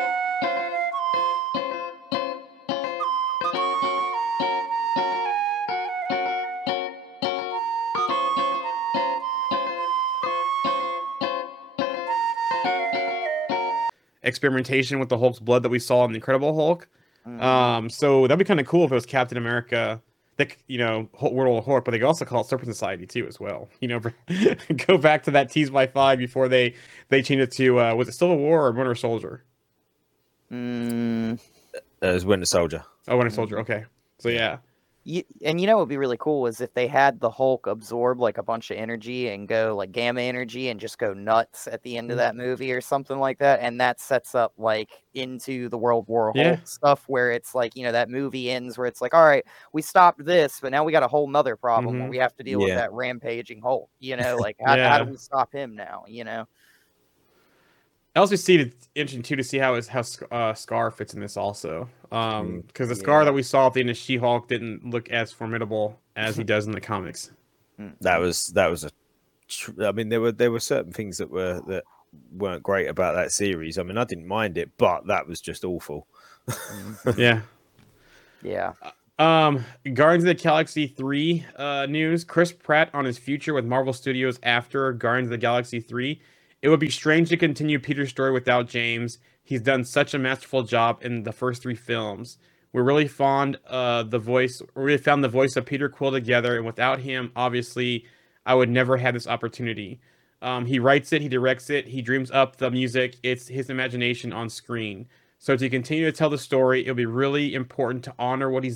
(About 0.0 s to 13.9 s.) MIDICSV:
0, 0, Header, 1, 4, 480
1, 0, Start_track
1, 0, Key_signature, -5, "minor"
1, 0, Tempo, 568720
1, 1081, Time_signature, 4, 2, 24, 8
1, 11728, End_track
2, 0, Start_track
2, 0, Title_t, "Flute"
2, 0, Program_c, 0, 73
2, 0, Note_on_c, 0, 78, 105
2, 365, Note_on_c, 0, 77, 94
2, 378, Note_off_c, 0, 78, 0
2, 596, Note_off_c, 0, 77, 0
2, 601, Note_on_c, 0, 77, 99
2, 775, Note_off_c, 0, 77, 0
2, 782, Note_on_c, 0, 85, 76
2, 834, Note_on_c, 0, 84, 107
2, 847, Note_off_c, 0, 85, 0
2, 1317, Note_off_c, 0, 84, 0
2, 2533, Note_on_c, 0, 87, 96
2, 2563, Note_on_c, 0, 84, 104
2, 2571, Note_off_c, 0, 87, 0
2, 2869, Note_off_c, 0, 84, 0
2, 2907, Note_on_c, 0, 87, 107
2, 2952, Note_off_c, 0, 87, 0
2, 3014, Note_on_c, 0, 85, 117
2, 3494, Note_on_c, 0, 82, 100
2, 3506, Note_off_c, 0, 85, 0
2, 3955, Note_off_c, 0, 82, 0
2, 3960, Note_on_c, 0, 82, 105
2, 4435, Note_on_c, 0, 80, 99
2, 4448, Note_off_c, 0, 82, 0
2, 4790, Note_off_c, 0, 80, 0
2, 4795, Note_on_c, 0, 78, 88
2, 4939, Note_on_c, 0, 80, 81
2, 4947, Note_off_c, 0, 78, 0
2, 4967, Note_on_c, 0, 78, 88
2, 4976, Note_off_c, 0, 80, 0
2, 5082, Note_on_c, 0, 77, 81
2, 5091, Note_off_c, 0, 78, 0
2, 5111, Note_on_c, 0, 78, 88
2, 5119, Note_off_c, 0, 77, 0
2, 5724, Note_off_c, 0, 78, 0
2, 6346, Note_on_c, 0, 82, 98
2, 6711, Note_on_c, 0, 87, 104
2, 6724, Note_off_c, 0, 82, 0
2, 6820, Note_off_c, 0, 87, 0
2, 6826, Note_on_c, 0, 85, 119
2, 7275, Note_off_c, 0, 85, 0
2, 7289, Note_on_c, 0, 82, 92
2, 7747, Note_off_c, 0, 82, 0
2, 7776, Note_on_c, 0, 84, 96
2, 8231, Note_off_c, 0, 84, 0
2, 8252, Note_on_c, 0, 84, 95
2, 8632, Note_on_c, 0, 87, 95
2, 8644, Note_off_c, 0, 84, 0
2, 8664, Note_on_c, 0, 85, 103
2, 8673, Note_off_c, 0, 87, 0
2, 9598, Note_off_c, 0, 85, 0
2, 10193, Note_on_c, 0, 82, 107
2, 10417, Note_off_c, 0, 82, 0
2, 10424, Note_on_c, 0, 82, 113
2, 10674, Note_on_c, 0, 78, 111
2, 10687, Note_off_c, 0, 82, 0
2, 10798, Note_on_c, 0, 77, 103
2, 10811, Note_off_c, 0, 78, 0
2, 11146, Note_off_c, 0, 77, 0
2, 11151, Note_on_c, 0, 77, 85
2, 11190, Note_on_c, 0, 75, 93
2, 11198, Note_off_c, 0, 77, 0
2, 11377, Note_off_c, 0, 75, 0
2, 11390, Note_on_c, 0, 82, 116
2, 11728, Note_off_c, 0, 82, 0
2, 11728, End_track
3, 0, Start_track
3, 0, Title_t, "Clean electric guitar"
3, 0, Program_c, 1, 27
3, 354, Note_on_c, 1, 61, 58
3, 366, Note_on_c, 1, 65, 73
3, 371, Note_on_c, 1, 72, 72
3, 469, Note_off_c, 1, 72, 0
3, 479, Note_on_c, 1, 72, 58
3, 488, Note_off_c, 1, 61, 0
3, 490, Note_off_c, 1, 65, 0
3, 500, Note_on_c, 1, 65, 48
3, 622, Note_off_c, 1, 72, 0
3, 632, Note_off_c, 1, 65, 0
3, 960, Note_on_c, 1, 72, 54
3, 982, Note_on_c, 1, 65, 47
3, 1102, Note_off_c, 1, 72, 0
3, 1113, Note_off_c, 1, 65, 0
3, 1305, Note_on_c, 1, 61, 64
3, 1316, Note_on_c, 1, 65, 66
3, 1325, Note_on_c, 1, 72, 73
3, 1436, Note_off_c, 1, 72, 0
3, 1442, Note_off_c, 1, 61, 0
3, 1446, Note_on_c, 1, 72, 67
3, 1447, Note_off_c, 1, 65, 0
3, 1463, Note_on_c, 1, 65, 48
3, 1584, Note_off_c, 1, 72, 0
3, 1593, Note_off_c, 1, 65, 0
3, 1789, Note_on_c, 1, 61, 74
3, 1806, Note_on_c, 1, 65, 76
3, 1812, Note_on_c, 1, 72, 83
3, 1946, Note_off_c, 1, 61, 0
3, 1954, Note_off_c, 1, 65, 0
3, 1957, Note_off_c, 1, 72, 0
3, 2270, Note_on_c, 1, 61, 68
3, 2283, Note_on_c, 1, 65, 75
3, 2397, Note_on_c, 1, 72, 63
3, 2403, Note_off_c, 1, 61, 0
3, 2407, Note_off_c, 1, 65, 0
3, 2417, Note_on_c, 1, 65, 51
3, 2538, Note_off_c, 1, 72, 0
3, 2548, Note_off_c, 1, 65, 0
3, 2880, Note_on_c, 1, 72, 65
3, 2902, Note_on_c, 1, 65, 48
3, 2982, Note_on_c, 1, 61, 82
3, 2988, Note_off_c, 1, 65, 0
3, 2991, Note_on_c, 1, 66, 80
3, 2993, Note_off_c, 1, 72, 0
3, 2997, Note_on_c, 1, 70, 97
3, 3141, Note_off_c, 1, 61, 0
3, 3145, Note_off_c, 1, 66, 0
3, 3148, Note_off_c, 1, 70, 0
3, 3226, Note_on_c, 1, 61, 69
3, 3238, Note_on_c, 1, 66, 70
3, 3249, Note_on_c, 1, 70, 71
3, 3349, Note_off_c, 1, 70, 0
3, 3360, Note_on_c, 1, 70, 55
3, 3361, Note_off_c, 1, 61, 0
3, 3367, Note_off_c, 1, 66, 0
3, 3378, Note_on_c, 1, 66, 46
3, 3499, Note_off_c, 1, 70, 0
3, 3508, Note_off_c, 1, 66, 0
3, 3713, Note_on_c, 1, 61, 62
3, 3723, Note_on_c, 1, 66, 63
3, 3734, Note_on_c, 1, 70, 71
3, 3865, Note_off_c, 1, 61, 0
3, 3870, Note_off_c, 1, 66, 0
3, 3876, Note_off_c, 1, 70, 0
3, 4188, Note_on_c, 1, 61, 63
3, 4198, Note_on_c, 1, 66, 72
3, 4208, Note_on_c, 1, 70, 79
3, 4312, Note_off_c, 1, 70, 0
3, 4320, Note_off_c, 1, 61, 0
3, 4322, Note_on_c, 1, 70, 65
3, 4326, Note_off_c, 1, 66, 0
3, 4345, Note_on_c, 1, 66, 50
3, 4459, Note_off_c, 1, 70, 0
3, 4470, Note_off_c, 1, 66, 0
3, 4799, Note_on_c, 1, 70, 59
3, 4820, Note_on_c, 1, 66, 46
3, 4937, Note_off_c, 1, 70, 0
3, 4948, Note_off_c, 1, 66, 0
3, 5148, Note_on_c, 1, 61, 60
3, 5160, Note_on_c, 1, 66, 71
3, 5168, Note_on_c, 1, 70, 68
3, 5271, Note_off_c, 1, 70, 0
3, 5280, Note_off_c, 1, 61, 0
3, 5281, Note_on_c, 1, 70, 54
3, 5286, Note_off_c, 1, 66, 0
3, 5299, Note_on_c, 1, 66, 42
3, 5418, Note_off_c, 1, 70, 0
3, 5427, Note_off_c, 1, 66, 0
3, 5628, Note_on_c, 1, 61, 69
3, 5642, Note_on_c, 1, 66, 71
3, 5648, Note_on_c, 1, 70, 70
3, 5782, Note_off_c, 1, 61, 0
3, 5789, Note_off_c, 1, 66, 0
3, 5792, Note_off_c, 1, 70, 0
3, 6097, Note_on_c, 1, 61, 75
3, 6115, Note_on_c, 1, 66, 82
3, 6122, Note_on_c, 1, 70, 80
3, 6224, Note_off_c, 1, 70, 0
3, 6234, Note_on_c, 1, 70, 61
3, 6235, Note_off_c, 1, 61, 0
3, 6243, Note_off_c, 1, 66, 0
3, 6258, Note_on_c, 1, 66, 51
3, 6374, Note_off_c, 1, 70, 0
3, 6386, Note_off_c, 1, 66, 0
3, 6710, Note_on_c, 1, 70, 65
3, 6734, Note_on_c, 1, 66, 48
3, 6824, Note_on_c, 1, 61, 75
3, 6826, Note_off_c, 1, 70, 0
3, 6827, Note_off_c, 1, 66, 0
3, 6831, Note_on_c, 1, 65, 89
3, 6839, Note_on_c, 1, 72, 82
3, 6980, Note_off_c, 1, 61, 0
3, 6983, Note_off_c, 1, 65, 0
3, 6987, Note_off_c, 1, 72, 0
3, 7061, Note_on_c, 1, 61, 69
3, 7072, Note_on_c, 1, 65, 64
3, 7081, Note_on_c, 1, 72, 68
3, 7180, Note_off_c, 1, 72, 0
3, 7190, Note_on_c, 1, 72, 52
3, 7196, Note_off_c, 1, 61, 0
3, 7200, Note_off_c, 1, 65, 0
3, 7210, Note_on_c, 1, 65, 44
3, 7332, Note_off_c, 1, 72, 0
3, 7342, Note_off_c, 1, 65, 0
3, 7549, Note_on_c, 1, 61, 62
3, 7560, Note_on_c, 1, 65, 64
3, 7569, Note_on_c, 1, 72, 67
3, 7703, Note_off_c, 1, 61, 0
3, 7708, Note_off_c, 1, 65, 0
3, 7712, Note_off_c, 1, 72, 0
3, 8028, Note_on_c, 1, 61, 61
3, 8037, Note_on_c, 1, 65, 66
3, 8049, Note_on_c, 1, 72, 65
3, 8147, Note_off_c, 1, 72, 0
3, 8157, Note_on_c, 1, 72, 57
3, 8160, Note_off_c, 1, 61, 0
3, 8164, Note_off_c, 1, 65, 0
3, 8178, Note_on_c, 1, 65, 47
3, 8296, Note_off_c, 1, 72, 0
3, 8307, Note_off_c, 1, 65, 0
3, 8637, Note_on_c, 1, 72, 61
3, 8660, Note_on_c, 1, 65, 49
3, 8777, Note_off_c, 1, 72, 0
3, 8788, Note_off_c, 1, 65, 0
3, 8985, Note_on_c, 1, 61, 69
3, 8994, Note_on_c, 1, 65, 68
3, 9006, Note_on_c, 1, 72, 71
3, 9106, Note_off_c, 1, 72, 0
3, 9116, Note_on_c, 1, 72, 55
3, 9119, Note_off_c, 1, 61, 0
3, 9124, Note_off_c, 1, 65, 0
3, 9139, Note_on_c, 1, 65, 50
3, 9256, Note_off_c, 1, 72, 0
3, 9267, Note_off_c, 1, 65, 0
3, 9462, Note_on_c, 1, 61, 64
3, 9475, Note_on_c, 1, 65, 76
3, 9483, Note_on_c, 1, 72, 77
3, 9620, Note_off_c, 1, 61, 0
3, 9626, Note_off_c, 1, 65, 0
3, 9630, Note_off_c, 1, 72, 0
3, 9948, Note_on_c, 1, 61, 76
3, 9961, Note_on_c, 1, 65, 73
3, 9971, Note_on_c, 1, 72, 82
3, 10068, Note_off_c, 1, 72, 0
3, 10078, Note_on_c, 1, 72, 64
3, 10081, Note_off_c, 1, 61, 0
3, 10088, Note_off_c, 1, 65, 0
3, 10100, Note_on_c, 1, 65, 52
3, 10218, Note_off_c, 1, 72, 0
3, 10229, Note_off_c, 1, 65, 0
3, 10558, Note_on_c, 1, 72, 57
3, 10580, Note_on_c, 1, 65, 44
3, 10671, Note_on_c, 1, 61, 76
3, 10672, Note_off_c, 1, 72, 0
3, 10677, Note_off_c, 1, 65, 0
3, 10680, Note_on_c, 1, 66, 82
3, 10685, Note_on_c, 1, 70, 88
3, 10825, Note_off_c, 1, 61, 0
3, 10830, Note_off_c, 1, 66, 0
3, 10832, Note_off_c, 1, 70, 0
3, 10912, Note_on_c, 1, 61, 66
3, 10925, Note_on_c, 1, 66, 66
3, 10933, Note_on_c, 1, 70, 71
3, 11028, Note_off_c, 1, 70, 0
3, 11038, Note_on_c, 1, 70, 58
3, 11044, Note_off_c, 1, 61, 0
3, 11051, Note_off_c, 1, 66, 0
3, 11060, Note_on_c, 1, 66, 50
3, 11179, Note_off_c, 1, 70, 0
3, 11190, Note_off_c, 1, 66, 0
3, 11390, Note_on_c, 1, 61, 59
3, 11402, Note_on_c, 1, 66, 62
3, 11410, Note_on_c, 1, 70, 70
3, 11546, Note_off_c, 1, 61, 0
3, 11552, Note_off_c, 1, 66, 0
3, 11556, Note_off_c, 1, 70, 0
3, 11728, End_track
4, 0, Start_track
4, 0, Title_t, "Muted clean electric guitar strokes"
4, 2295, Note_on_c, 9, 29, 75
4, 2379, Note_off_c, 9, 29, 0
4, 11728, End_track
0, 0, End_of_file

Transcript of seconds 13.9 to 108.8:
experimentation with the Hulk's blood that we saw in the Incredible Hulk. Mhm. Um, so that'd be kind of cool if it was Captain America. That you know, Hulk- World of Hulk, but they could also call it Serpent Society too, as well. You know, go back to that tease by five before they they changed it to uh, was it Civil War or Winter Soldier? Mm, was Winter Soldier. Oh, Winter Soldier. Okay, so yeah, you, and you know what would be really cool is if they had the Hulk absorb like a bunch of energy and go like gamma energy and just go nuts at the end of that movie or something like that, and that sets up like into the World War Hulk Yeah. stuff where it's like you know that movie ends where it's like all right we stopped this but now we got a whole nother problem where Mhm. we have to deal with that rampaging Hulk you know like how, how do we stop him now you know? I also see it interesting too to see how his how uh, Scar fits in this also, um, because the Yeah. Scar that we saw at the end of She Hulk didn't look as formidable as he does in the comics. That was that was a. tr- I mean, there were there were certain things that were that weren't great about that series. I mean, I didn't mind it, but that was just awful. yeah. yeah Um, Guardians of the Galaxy 3 uh, news. Chris Pratt on his future with Marvel Studios after Guardians of the Galaxy 3. It would be strange to continue Peter's story without James. He's done such a masterful job in the first three films. We're really fond of the voice we really found the voice of Peter Quill together, and without him, obviously, I would never have this opportunity. Um, he writes it, he directs it, he dreams up the music. It's his imagination on screen. So to continue to tell the story, it'll be really important to honor what he's